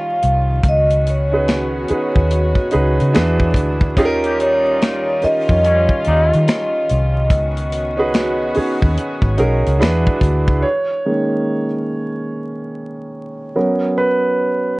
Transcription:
Already playing: string section D#3 G3 C#4 F4, grand piano C#4 D#4 F4 G4 A#4, vibraphone F5
0.22 fingered electric bass C2, closed hi-hat
0.63 fingered electric bass C#2, string section B3 C#4 F#4, kick, closed hi-hat
0.69 vibraphone D#5
0.90 closed hi-hat
1.06 vibraphone C#5, closed hi-hat
1.32 grand piano C#4 D#4 F#4 G#4 B4
1.48 finger snap, snare, closed hi-hat
1.88 grand piano C#4 D#4 F#4 G#4 B4, muted fingered electric bass stroke, closed hi-hat
2.16 fingered electric bass D#2, kick
2.31 closed hi-hat
2.55 kick
2.71 fingered electric bass C#2, grand piano C#4 D#4 F#4 G#4 B4, closed hi-hat
3.00 fingered electric bass C#3, closed hi-hat
3.13 fingered electric bass E2, string section E3 G#3 D4, grand piano D4 E4 F#4 G#4 B4, finger snap, snare, closed hi-hat
3.40 kick
3.54 fingered electric bass D2, kick, closed hi-hat
3.81 kick
3.96 fingered electric bass D#2, string section D#3 G3 C#4 F4, grand piano C#4 D#4 F4 G4 G#4, kick, closed hi-hat
4.05 grand piano A#4
4.24 horn section C#3 A#3 G4, closed hi-hat
4.39 horn section A#2 G3 D#4, vibraphone C#5, closed hi-hat
4.81 finger snap, snare, closed hi-hat
5.21 grand piano C#4 D#4 F4 G4 A#4, vibraphone D#5, muted fingered electric bass stroke, open hi-hat
5.48 fingered electric bass F2, grand piano C#4 D#4 F4 G4 C#5, kick
5.64 horn section A#2 G3 C#4, closed hi-hat
5.89 kick
6.04 fingered electric bass D#2, horn section A#2 G3 D#4, closed hi-hat
6.33 fingered electric bass D#3, closed hi-hat
6.48 finger snap, snare, closed hi-hat
6.89 fingered electric bass C2, closed hi-hat
7.29 fingered electric bass C#2, string section B3 C#4 F#4, kick, closed hi-hat
7.57 closed hi-hat
7.72 closed hi-hat
7.97 grand piano C#4 D#4 F#4 G#4 B4
8.14 finger snap, snare, closed hi-hat
8.54 grand piano C#4 D#4 F#4 G#4 C#5, muted fingered electric bass stroke, open hi-hat
8.82 fingered electric bass D#2, kick
8.97 closed hi-hat
9.22 fingered electric bass G#1, kick
9.37 fingered electric bass B1, grand piano C#4 D#4 F#4 G#4 A#4, closed hi-hat
9.66 fingered electric bass C#2, closed hi-hat
9.79 fingered electric bass E2, string section E3 G#3 D4 F#4, grand piano D4 E4 F#4 G#4 B4, finger snap, snare, closed hi-hat
10.07 kick
10.21 fingered electric bass D2, kick, closed hi-hat
10.48 fingered electric bass C#2, kick
10.62 grand piano C#5
11.06 grand piano D#3 G#3 A#3 C#4
13.55 grand piano F#3 B3 C#4 A#4
13.98 grand piano B4

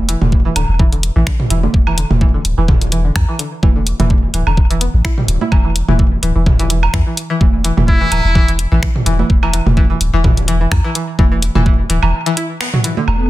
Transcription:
Already playing: sub bass E1
0.09 synth pluck E3, closed hi-hat
0.21 sub bass E1, synth pluck D3, mid tom, high conga
0.32 kick
0.45 synth pluck E3
0.56 sub bass D1, synth pluck D3, closed hi-hat, high woodblock
0.69 sub bass E1
0.79 synth pluck E3, kick
0.92 synth pluck D3, closed hi-hat
1.03 closed hi-hat
1.16 sub bass A1, synth pluck E3
1.27 finger snap, kick
1.40 mid tom
1.50 sub bass E1, synth pluck E3, closed hi-hat
1.63 synth pluck D3, high conga
1.74 sub bass E1, kick
1.87 synth pluck E3, high woodblock
1.98 synth pluck D3, closed hi-hat
2.10 sub bass E1, mid tom, high conga
2.21 synth pluck E3, kick
2.34 synth pluck D3
2.45 sub bass D1, closed hi-hat
2.58 sub bass E1, synth pluck E3
2.68 synth pluck D3, kick, mid tom
2.81 closed hi-hat
2.92 synth pluck E3, closed hi-hat
3.05 synth pluck D3
3.16 sub bass E2, finger snap, kick, high woodblock
3.29 synth pluck E3
3.39 synth pluck D3, closed hi-hat
3.63 sub bass E1, synth pluck E3, kick, high conga
3.76 synth pluck D3
3.87 closed hi-hat
4.00 sub bass E1, synth pluck E3, closed hi-hat, mid tom, high conga
4.10 synth pluck D3, kick
4.34 sub bass D1, synth pluck E3, closed hi-hat
4.47 sub bass E1, synth pluck D3, high woodblock
4.57 kick
4.70 synth pluck E3, closed hi-hat
4.81 synth pluck B3, closed hi-hat
4.94 sub bass A1
5.05 synth pluck E4, finger snap, kick
5.18 synth pluck G3, mid tom
5.28 sub bass D1, closed hi-hat
5.41 synth pluck E4, high conga
5.52 sub bass E1, synth pluck E3, kick, high woodblock
5.65 synth pluck E3
5.76 closed hi-hat
5.88 sub bass E1, synth pluck E3, mid tom, high conga
5.99 synth pluck E3, kick
6.23 sub bass D1, synth pluck E3, closed hi-hat
6.36 sub bass E1, synth pluck E3
6.46 kick, mid tom
6.59 synth pluck E3, closed hi-hat
6.70 synth pluck E3, closed hi-hat
6.83 high woodblock
6.93 sub bass E2, synth pluck E3, finger snap, kick
7.06 synth pluck E3
7.17 closed hi-hat
7.30 synth pluck E3
7.41 sub bass E1, synth pluck E3, kick, high conga
7.64 synth pluck E3, closed hi-hat
7.77 sub bass E1, synth pluck E3, mid tom, high conga
7.88 muted trumpet E4, kick
8.01 synth pluck E3
8.12 sub bass D1, synth pluck E3, closed hi-hat, high woodblock
8.25 sub bass E1
8.35 synth pluck E3, kick
8.48 synth pluck E3, closed hi-hat
8.59 closed hi-hat
8.72 sub bass A1, synth pluck E3
8.83 finger snap, kick
8.96 mid tom
9.06 sub bass E1, synth pluck E3, closed hi-hat
9.19 synth pluck E3, high conga
9.30 sub bass E1, kick
9.43 synth pluck E3, high woodblock
9.53 synth pluck E3, closed hi-hat
9.66 sub bass E1, mid tom, high conga
9.77 synth pluck E3, kick
9.90 synth pluck E3
10.01 sub bass D1, closed hi-hat
10.13 sub bass E1, synth pluck E3
10.24 synth pluck E3, kick, mid tom
10.37 closed hi-hat
10.48 synth pluck E3, closed hi-hat
10.61 synth pluck E3
10.72 sub bass E2, finger snap, kick, high woodblock
10.84 synth pluck E3
10.95 synth pluck E3, closed hi-hat
11.19 sub bass E1, synth pluck E3, kick, high conga
11.32 synth pluck E3
11.42 closed hi-hat
11.55 sub bass E1, synth pluck E3, mid tom, high conga
11.66 synth pluck E3, kick
11.90 sub bass D1, synth pluck E3, closed hi-hat
12.03 sub bass E1, synth pluck E3, high woodblock
12.26 synth pluck E3, closed hi-hat
12.37 synth pluck E4, closed hi-hat
12.61 synth pluck B3, finger snap
12.73 synth pluck F#3, mid tom
12.84 synth pluck E3, closed hi-hat
12.97 synth pluck D3, high conga
13.08 sub bass E1, analog synth pad B3, high woodblock
13.16 analog synth pad A4

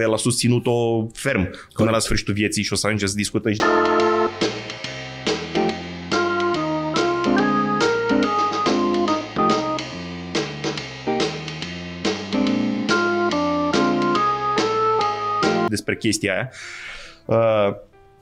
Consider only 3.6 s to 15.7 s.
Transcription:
Already playing: tonewheel organ F1
3.62 tonewheel organ A3 D#4 F4 A4
3.85 ride
4.00 tonewheel organ G1, kick, ride
4.41 tonewheel organ A#1, kick, snare, hi-hat pedal, ride
4.70 tonewheel organ A#1, ride
4.84 tonewheel organ C2, kick, ride
5.26 tonewheel organ E2, kick, snare, hi-hat pedal, ride
5.55 hollow-body jazz guitar F3 A3 D#4 G4, ride
5.69 tonewheel organ F2, kick, ride
6.11 tonewheel organ G2 F4, kick, snare, hi-hat pedal, ride
6.40 ride
6.54 tonewheel organ D#2 D#4, kick, ride
6.94 tonewheel organ C2 E4 F4, kick, snare, hi-hat pedal, ride
7.24 hollow-body jazz guitar G#3 C4 D4, ride
7.37 tonewheel organ D2 G4 G#4, kick, ride
7.80 tonewheel organ A#1 A#4, kick, snare, hi-hat pedal, ride
8.09 hollow-body jazz guitar G#3 C4 D4, ride
8.22 tonewheel organ G#1 G#4, kick, ride
8.37 snare
8.51 snare
8.66 tonewheel organ G1 F4, hollow-body jazz guitar G#3 C4 D4, kick, snare, hi-hat pedal, ride
8.94 ride
9.08 tonewheel organ A1 D#4, kick, snare, ride
9.36 hollow-body jazz guitar F3 A3 D#4 G4, tonewheel organ D#4, kick
9.49 tonewheel organ C2, kick, snare, hi-hat pedal, ride
9.78 ride
9.93 tonewheel organ F2, kick
10.35 tonewheel organ D2, kick, snare, hi-hat pedal, ride
10.64 snare, ride
10.77 tonewheel organ C2, kick, ride
11.07 hollow-body jazz guitar A#3 D#4 G4
11.20 tonewheel organ D#2, kick, snare, hi-hat pedal, ride
11.48 ride
11.62 tonewheel organ F2, kick, ride
12.04 tonewheel organ G2, kick, snare, hi-hat pedal, ride
12.32 hollow-body jazz guitar G#3 C4 D4, ride
12.46 tonewheel organ A#2, kick, ride
12.75 tonewheel organ A#2
12.89 tonewheel organ G#2 F4, kick, snare, hi-hat pedal, ride
13.31 tonewheel organ F2 D4, kick, ride
13.73 tonewheel organ D2 F4, hollow-body jazz guitar G#3 C4 D4, kick, snare, hi-hat pedal, ride
14.02 ride
14.15 tonewheel organ C2 G#4, kick, ride
14.56 tonewheel organ A#1 A4, kick, snare, hi-hat pedal, ride
14.99 tonewheel organ A1 G#4, kick, ride
15.42 tonewheel organ A#1 F4, hollow-body jazz guitar F3 A3 D#4 G4, kick, snare, hi-hat pedal, ride

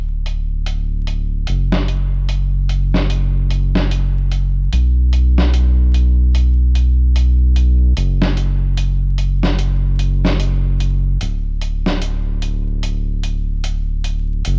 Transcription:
Already playing: analog synth bass D1
0.26 closed hi-hat
0.66 closed hi-hat
1.07 closed hi-hat
1.47 analog synth bass F#1, closed hi-hat
1.72 snare
1.88 closed hi-hat
2.29 closed hi-hat
2.69 closed hi-hat
2.94 snare
3.10 closed hi-hat
3.51 closed hi-hat
3.75 snare
3.91 closed hi-hat
4.31 closed hi-hat
4.72 analog synth bass B1, closed hi-hat
5.13 closed hi-hat
5.38 snare
5.54 closed hi-hat
5.94 closed hi-hat
6.35 closed hi-hat
6.75 closed hi-hat
7.16 closed hi-hat
7.56 closed hi-hat
7.97 analog synth bass F#1, closed hi-hat
8.22 snare
8.37 closed hi-hat
8.77 closed hi-hat
9.18 closed hi-hat
9.43 snare
9.59 closed hi-hat
9.99 closed hi-hat
10.25 snare
10.40 closed hi-hat
10.80 closed hi-hat
11.21 analog synth bass D1, closed hi-hat
11.61 closed hi-hat
11.86 snare
12.02 closed hi-hat
12.42 closed hi-hat
12.83 closed hi-hat
13.23 closed hi-hat
13.64 closed hi-hat
14.04 closed hi-hat
14.45 analog synth bass F#1, closed hi-hat

